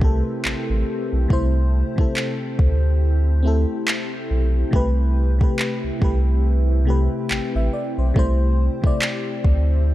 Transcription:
Already playing: C2 A3 C4 E4 G4 A#4 B4
0.00 C3 A3 G4, kick
0.04 A4
0.45 A1, clap
0.70 A1
1.13 B1
1.28 C2 C3 A3 E4 G4, kick
1.33 C5
1.96 D2 C3 A3 E4, kick
2.01 A4
2.17 clap
2.59 D2, kick
3.43 A3 C4 E4
3.47 A4
3.88 clap
4.30 B1
4.71 C2 C3 A3 E4 G4, kick
4.76 B4
5.39 C3 A3 G4, kick
5.44 B4
5.59 clap
5.84 C2
6.00 C2 C3 A3 G4, kick
6.04 B4
6.85 C3 A3 G4
6.90 B4
7.30 A1 G5, clap
7.55 A1 E5
7.73 D5
7.98 B1 C5
8.14 C2 C3 A3 C4 E4, kick
8.19 C5
8.82 D2 C3 A3 E4, kick
8.87 D5
9.02 clap
9.44 D2, kick

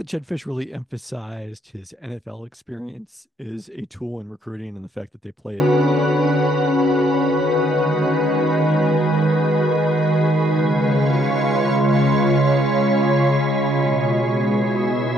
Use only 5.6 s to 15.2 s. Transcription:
Already playing: D3 C#4 F#4 B4 B5
7.17 D#3
7.59 G#3
10.38 C#3
10.65 F4 C#5
13.60 B5
13.64 B2
14.47 E4
15.10 G#4

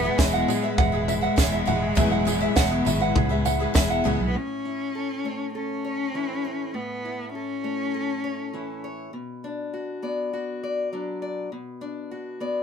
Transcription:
Already playing: E2 F#3 B3 E4 G#4 E5 F#5 B5
0.03 F#3 G#3 B3 E4 G#4
0.18 E1 E2 B2 F#3 G#3 B3 E4 E5, kick, snare, tambourine
0.33 F#5
0.48 F#3 G#3 B3 E4 G#4, floor tom, tambourine
0.62 F#3 G#3 B3 E4 E5
0.78 E1 G#3 F#5, kick, floor tom, tambourine
0.92 F#3 G#3 B3 E4 G#4
1.08 E5, floor tom, tambourine
1.21 F#3 G#3 B3 E4 F#5
1.36 E1 E2 B2 F#3 G#3 B3 E4 G#4, kick, snare, tambourine
1.52 E5
1.66 E1 F#3 G#3 B3 E4 F#5, floor tom, tambourine
1.82 G#4
1.95 E1 E2 B2 F#3 G#3 B3 E4 G#4 E5, kick, floor tom, tambourine
2.10 F#3 G#3 B3 E4 F#5
2.25 F#3 G#3 B3 E4 G#4, floor tom, tambourine
2.41 F#3 G#3 B3 E4 E5
2.56 E1 E2 B2 F#3 G#3 B3 E4 F#5, kick, snare, tambourine
2.71 G#4
2.85 G#1 F#3 G#3 B3 E4 E5, floor tom, tambourine
2.99 F#3 G#3 B3 E4 F#5
3.16 C#2 G#4, kick, floor tom
3.29 F#3 G#3 B3 E4 E5
3.45 F#5, floor tom, tambourine
3.59 F#3 G#3 B3 E4 G#4
3.74 E1 E2 B2 F#3 G#3 B3 E4 E5, kick, snare, tambourine
3.90 F#5
4.04 C#2 F#3 G#3 B3 E4 F#4 G#4, floor tom
4.21 B1
4.28 B3
4.34 A2 C#4
4.65 E4
4.95 A4
5.24 A3 C#5
5.55 C#4 A4
5.84 C#5
6.14 E3 E4
6.45 C#5
6.74 A2 B3
7.05 E4
7.34 C#4 A4
7.64 A3 C#5
7.94 A4
8.24 C#5
8.53 E3 E4
8.84 C#5
9.13 B2
9.44 D4
9.74 F#4
10.02 B3 D5
10.33 F#4
10.63 D5
10.93 F#3 D4
11.22 D5
11.52 B2
11.81 D4
12.11 F#4
12.40 B3 D5

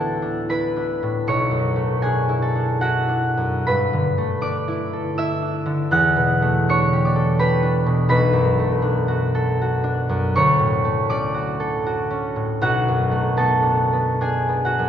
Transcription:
Already playing: D2 A2 B3 D4 E4 F#4 A4 F#5 A5
0.22 D4
0.49 E4 B4 B5
0.76 D4
1.03 A2
1.27 B1 C#5 C#6
1.51 F#2
1.76 A3
2.02 D4 G#4 G#5
2.29 E4
2.42 A4 A5
2.55 D4
2.81 E4 F#4 F#5
3.09 D4
3.37 F#2
3.67 G2 B4 B5
3.93 D3
4.18 A3
4.41 D4 D5 D6
4.68 E4
4.93 A4
5.18 E4 E5 E6
5.42 D4
5.66 D3
5.91 E2 F#5 F#6
6.17 B2
6.42 A3
6.69 D4 C#5 C#6
6.93 G4
7.05 D5 D6
7.16 A4
7.39 G4 B4 B5
7.62 D4
7.86 B2
8.09 B1 B4 B5
8.33 F#2
8.59 A3
8.82 D4
9.08 F#4
9.35 A4
9.62 F#4
9.84 D4
10.09 F#2
10.36 D2 C#5 C#6
10.59 A2
10.85 A3
11.10 C#4 D5 D6
11.34 F#4
11.60 A4
11.86 F#4
12.11 C#4
12.36 A2
12.61 B1 F#4 F#5
12.88 F#2
13.12 A3
13.37 B3 A4 A5
13.63 D4
13.93 B3
14.21 D4 G#4 G#5
14.49 B3
14.65 F#4 F#5
14.79 F#2

